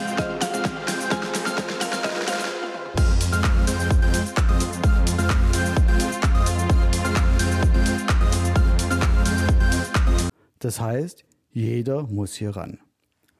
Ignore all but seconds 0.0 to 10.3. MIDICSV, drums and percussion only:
0, 0, Header, 1, 2, 480
1, 0, Start_track
1, 0, Key_signature, -4, "minor"
1, 0, Tempo, 465116
1, 1150, Time_signature, 4, 2, 24, 8
1, 10625, End_track
2, 0, Start_track
2, 0, Title_t, "Drums"
2, 78, Note_on_c, 9, 69, 42
2, 181, Note_off_c, 9, 69, 0
2, 189, Note_on_c, 9, 36, 121
2, 190, Note_on_c, 9, 38, 80
2, 198, Note_on_c, 9, 69, 32
2, 292, Note_off_c, 9, 36, 0
2, 293, Note_off_c, 9, 38, 0
2, 301, Note_off_c, 9, 69, 0
2, 430, Note_on_c, 9, 38, 82
2, 430, Note_on_c, 9, 46, 110
2, 437, Note_on_c, 9, 69, 76
2, 533, Note_off_c, 9, 38, 0
2, 533, Note_off_c, 9, 46, 0
2, 540, Note_off_c, 9, 69, 0
2, 557, Note_on_c, 9, 69, 46
2, 660, Note_off_c, 9, 69, 0
2, 669, Note_on_c, 9, 36, 124
2, 669, Note_on_c, 9, 38, 89
2, 677, Note_on_c, 9, 69, 33
2, 772, Note_off_c, 9, 36, 0
2, 772, Note_off_c, 9, 38, 0
2, 780, Note_off_c, 9, 69, 0
2, 909, Note_on_c, 9, 38, 88
2, 909, Note_on_c, 9, 46, 110
2, 917, Note_on_c, 9, 69, 78
2, 1012, Note_off_c, 9, 38, 0
2, 1012, Note_off_c, 9, 46, 0
2, 1020, Note_off_c, 9, 69, 0
2, 1036, Note_on_c, 9, 69, 41
2, 1140, Note_off_c, 9, 69, 0
2, 1149, Note_on_c, 9, 36, 126
2, 1150, Note_on_c, 9, 38, 90
2, 1157, Note_on_c, 9, 69, 32
2, 1252, Note_off_c, 9, 36, 0
2, 1253, Note_off_c, 9, 38, 0
2, 1260, Note_off_c, 9, 69, 0
2, 1270, Note_on_c, 9, 38, 81
2, 1373, Note_off_c, 9, 38, 0
2, 1389, Note_on_c, 9, 38, 92
2, 1389, Note_on_c, 9, 46, 110
2, 1397, Note_on_c, 9, 69, 78
2, 1492, Note_off_c, 9, 38, 0
2, 1492, Note_off_c, 9, 46, 0
2, 1500, Note_off_c, 9, 69, 0
2, 1509, Note_on_c, 9, 38, 83
2, 1517, Note_on_c, 9, 69, 44
2, 1613, Note_off_c, 9, 38, 0
2, 1620, Note_off_c, 9, 69, 0
2, 1628, Note_on_c, 9, 36, 126
2, 1630, Note_on_c, 9, 38, 98
2, 1637, Note_on_c, 9, 69, 33
2, 1732, Note_off_c, 9, 36, 0
2, 1733, Note_off_c, 9, 38, 0
2, 1740, Note_off_c, 9, 69, 0
2, 1749, Note_on_c, 9, 38, 86
2, 1853, Note_off_c, 9, 38, 0
2, 1870, Note_on_c, 9, 38, 93
2, 1870, Note_on_c, 9, 46, 105
2, 1877, Note_on_c, 9, 69, 76
2, 1973, Note_off_c, 9, 38, 0
2, 1973, Note_off_c, 9, 46, 0
2, 1980, Note_off_c, 9, 69, 0
2, 1989, Note_on_c, 9, 38, 85
2, 1997, Note_on_c, 9, 69, 42
2, 2092, Note_off_c, 9, 38, 0
2, 2100, Note_off_c, 9, 69, 0
2, 2108, Note_on_c, 9, 36, 123
2, 2109, Note_on_c, 9, 38, 98
2, 2116, Note_on_c, 9, 69, 30
2, 2169, Note_off_c, 9, 38, 0
2, 2169, Note_on_c, 9, 38, 86
2, 2212, Note_off_c, 9, 36, 0
2, 2220, Note_off_c, 9, 69, 0
2, 2229, Note_off_c, 9, 38, 0
2, 2229, Note_on_c, 9, 38, 91
2, 2289, Note_off_c, 9, 38, 0
2, 2289, Note_on_c, 9, 38, 90
2, 2349, Note_off_c, 9, 38, 0
2, 2349, Note_on_c, 9, 38, 108
2, 2349, Note_on_c, 9, 46, 109
2, 2356, Note_on_c, 9, 69, 74
2, 2409, Note_off_c, 9, 38, 0
2, 2409, Note_on_c, 9, 38, 96
2, 2452, Note_off_c, 9, 46, 0
2, 2460, Note_off_c, 9, 69, 0
2, 2470, Note_off_c, 9, 38, 0
2, 2470, Note_on_c, 9, 38, 95
2, 2477, Note_on_c, 9, 69, 45
2, 2530, Note_off_c, 9, 38, 0
2, 2530, Note_on_c, 9, 38, 98
2, 2580, Note_off_c, 9, 69, 0
2, 2633, Note_off_c, 9, 38, 0
2, 2710, Note_on_c, 9, 48, 54
2, 2813, Note_off_c, 9, 48, 0
2, 2829, Note_on_c, 9, 47, 79
2, 2933, Note_off_c, 9, 47, 0
2, 2950, Note_on_c, 9, 45, 80
2, 3053, Note_off_c, 9, 45, 0
2, 3070, Note_on_c, 9, 36, 117
2, 3070, Note_on_c, 9, 49, 105
2, 3077, Note_on_c, 9, 69, 35
2, 3173, Note_off_c, 9, 36, 0
2, 3173, Note_off_c, 9, 49, 0
2, 3180, Note_off_c, 9, 69, 0
2, 3310, Note_on_c, 9, 46, 110
2, 3317, Note_on_c, 9, 69, 81
2, 3413, Note_off_c, 9, 46, 0
2, 3420, Note_off_c, 9, 69, 0
2, 3438, Note_on_c, 9, 69, 47
2, 3541, Note_off_c, 9, 69, 0
2, 3550, Note_on_c, 9, 36, 123
2, 3550, Note_on_c, 9, 39, 127
2, 3558, Note_on_c, 9, 69, 35
2, 3653, Note_off_c, 9, 36, 0
2, 3654, Note_off_c, 9, 39, 0
2, 3661, Note_off_c, 9, 69, 0
2, 3790, Note_on_c, 9, 46, 100
2, 3798, Note_on_c, 9, 69, 81
2, 3893, Note_off_c, 9, 46, 0
2, 3901, Note_off_c, 9, 69, 0
2, 3918, Note_on_c, 9, 69, 46
2, 4021, Note_off_c, 9, 69, 0
2, 4030, Note_on_c, 9, 36, 121
2, 4038, Note_on_c, 9, 69, 36
2, 4133, Note_off_c, 9, 36, 0
2, 4141, Note_off_c, 9, 69, 0
2, 4270, Note_on_c, 9, 46, 101
2, 4278, Note_on_c, 9, 69, 81
2, 4373, Note_off_c, 9, 46, 0
2, 4381, Note_off_c, 9, 69, 0
2, 4398, Note_on_c, 9, 69, 47
2, 4501, Note_off_c, 9, 69, 0
2, 4510, Note_on_c, 9, 36, 115
2, 4511, Note_on_c, 9, 39, 127
2, 4518, Note_on_c, 9, 69, 37
2, 4613, Note_off_c, 9, 36, 0
2, 4614, Note_off_c, 9, 39, 0
2, 4622, Note_off_c, 9, 69, 0
2, 4751, Note_on_c, 9, 46, 106
2, 4758, Note_on_c, 9, 69, 86
2, 4854, Note_off_c, 9, 46, 0
2, 4861, Note_off_c, 9, 69, 0
2, 4878, Note_on_c, 9, 69, 47
2, 4981, Note_off_c, 9, 69, 0
2, 4990, Note_on_c, 9, 36, 127
2, 4998, Note_on_c, 9, 69, 35
2, 5093, Note_off_c, 9, 36, 0
2, 5101, Note_off_c, 9, 69, 0
2, 5231, Note_on_c, 9, 46, 113
2, 5238, Note_on_c, 9, 69, 82
2, 5334, Note_off_c, 9, 46, 0
2, 5341, Note_off_c, 9, 69, 0
2, 5358, Note_on_c, 9, 69, 47
2, 5462, Note_off_c, 9, 69, 0
2, 5470, Note_on_c, 9, 36, 126
2, 5470, Note_on_c, 9, 39, 125
2, 5478, Note_on_c, 9, 69, 35
2, 5573, Note_off_c, 9, 36, 0
2, 5574, Note_off_c, 9, 39, 0
2, 5581, Note_off_c, 9, 69, 0
2, 5710, Note_on_c, 9, 46, 108
2, 5718, Note_on_c, 9, 69, 81
2, 5814, Note_off_c, 9, 46, 0
2, 5821, Note_off_c, 9, 69, 0
2, 5837, Note_on_c, 9, 69, 44
2, 5940, Note_off_c, 9, 69, 0
2, 5950, Note_on_c, 9, 36, 127
2, 5957, Note_on_c, 9, 69, 35
2, 6053, Note_off_c, 9, 36, 0
2, 6061, Note_off_c, 9, 69, 0
2, 6190, Note_on_c, 9, 46, 108
2, 6197, Note_on_c, 9, 69, 81
2, 6293, Note_off_c, 9, 46, 0
2, 6301, Note_off_c, 9, 69, 0
2, 6317, Note_on_c, 9, 69, 47
2, 6420, Note_off_c, 9, 69, 0
2, 6430, Note_on_c, 9, 36, 126
2, 6430, Note_on_c, 9, 39, 127
2, 6437, Note_on_c, 9, 69, 34
2, 6533, Note_off_c, 9, 36, 0
2, 6533, Note_off_c, 9, 39, 0
2, 6541, Note_off_c, 9, 69, 0
2, 6670, Note_on_c, 9, 46, 109
2, 6677, Note_on_c, 9, 69, 82
2, 6773, Note_off_c, 9, 46, 0
2, 6781, Note_off_c, 9, 69, 0
2, 6797, Note_on_c, 9, 69, 46
2, 6901, Note_off_c, 9, 69, 0
2, 6910, Note_on_c, 9, 36, 127
2, 6918, Note_on_c, 9, 69, 34
2, 7013, Note_off_c, 9, 36, 0
2, 7021, Note_off_c, 9, 69, 0
2, 7150, Note_on_c, 9, 46, 110
2, 7158, Note_on_c, 9, 69, 77
2, 7254, Note_off_c, 9, 46, 0
2, 7261, Note_off_c, 9, 69, 0
2, 7278, Note_on_c, 9, 69, 44
2, 7381, Note_off_c, 9, 69, 0
2, 7390, Note_on_c, 9, 36, 127
2, 7390, Note_on_c, 9, 39, 123
2, 7397, Note_on_c, 9, 69, 35
2, 7493, Note_off_c, 9, 36, 0
2, 7493, Note_off_c, 9, 39, 0
2, 7501, Note_off_c, 9, 69, 0
2, 7630, Note_on_c, 9, 46, 115
2, 7637, Note_on_c, 9, 69, 78
2, 7733, Note_off_c, 9, 46, 0
2, 7741, Note_off_c, 9, 69, 0
2, 7757, Note_on_c, 9, 69, 42
2, 7860, Note_off_c, 9, 69, 0
2, 7870, Note_on_c, 9, 36, 127
2, 7877, Note_on_c, 9, 69, 31
2, 7973, Note_off_c, 9, 36, 0
2, 7980, Note_off_c, 9, 69, 0
2, 8110, Note_on_c, 9, 46, 111
2, 8117, Note_on_c, 9, 69, 73
2, 8213, Note_off_c, 9, 46, 0
2, 8220, Note_off_c, 9, 69, 0
2, 8237, Note_on_c, 9, 69, 45
2, 8340, Note_off_c, 9, 69, 0
2, 8349, Note_on_c, 9, 36, 121
2, 8350, Note_on_c, 9, 39, 127
2, 8358, Note_on_c, 9, 69, 35
2, 8453, Note_off_c, 9, 36, 0
2, 8454, Note_off_c, 9, 39, 0
2, 8461, Note_off_c, 9, 69, 0
2, 8590, Note_on_c, 9, 46, 112
2, 8598, Note_on_c, 9, 69, 80
2, 8694, Note_off_c, 9, 46, 0
2, 8701, Note_off_c, 9, 69, 0
2, 8718, Note_on_c, 9, 69, 45
2, 8821, Note_off_c, 9, 69, 0
2, 8830, Note_on_c, 9, 36, 126
2, 8838, Note_on_c, 9, 69, 31
2, 8933, Note_off_c, 9, 36, 0
2, 8941, Note_off_c, 9, 69, 0
2, 9071, Note_on_c, 9, 46, 111
2, 9078, Note_on_c, 9, 69, 77
2, 9174, Note_off_c, 9, 46, 0
2, 9181, Note_off_c, 9, 69, 0
2, 9199, Note_on_c, 9, 69, 41
2, 9302, Note_off_c, 9, 69, 0
2, 9309, Note_on_c, 9, 36, 127
2, 9311, Note_on_c, 9, 39, 118
2, 9318, Note_on_c, 9, 69, 33
2, 9413, Note_off_c, 9, 36, 0
2, 9414, Note_off_c, 9, 39, 0
2, 9421, Note_off_c, 9, 69, 0
2, 9551, Note_on_c, 9, 46, 105
2, 9558, Note_on_c, 9, 69, 73
2, 9654, Note_off_c, 9, 46, 0
2, 9661, Note_off_c, 9, 69, 0
2, 9678, Note_on_c, 9, 69, 43
2, 9781, Note_off_c, 9, 69, 0
2, 9789, Note_on_c, 9, 36, 127
2, 9798, Note_on_c, 9, 69, 31
2, 9893, Note_off_c, 9, 36, 0
2, 9901, Note_off_c, 9, 69, 0
2, 10031, Note_on_c, 9, 46, 109
2, 10038, Note_on_c, 9, 69, 78
2, 10134, Note_off_c, 9, 46, 0
2, 10141, Note_off_c, 9, 69, 0
2, 10158, Note_on_c, 9, 69, 43
2, 10261, Note_off_c, 9, 69, 0
2, 10270, Note_on_c, 9, 36, 125
2, 10271, Note_on_c, 9, 39, 125
2, 10279, Note_on_c, 9, 69, 33
2, 10373, Note_off_c, 9, 36, 0
2, 10374, Note_off_c, 9, 39, 0
2, 10382, Note_off_c, 9, 69, 0
2, 10511, Note_on_c, 9, 46, 111
2, 10518, Note_on_c, 9, 69, 73
2, 10614, Note_off_c, 9, 46, 0
2, 10621, Note_off_c, 9, 69, 0
2, 10625, End_track
0, 0, End_of_file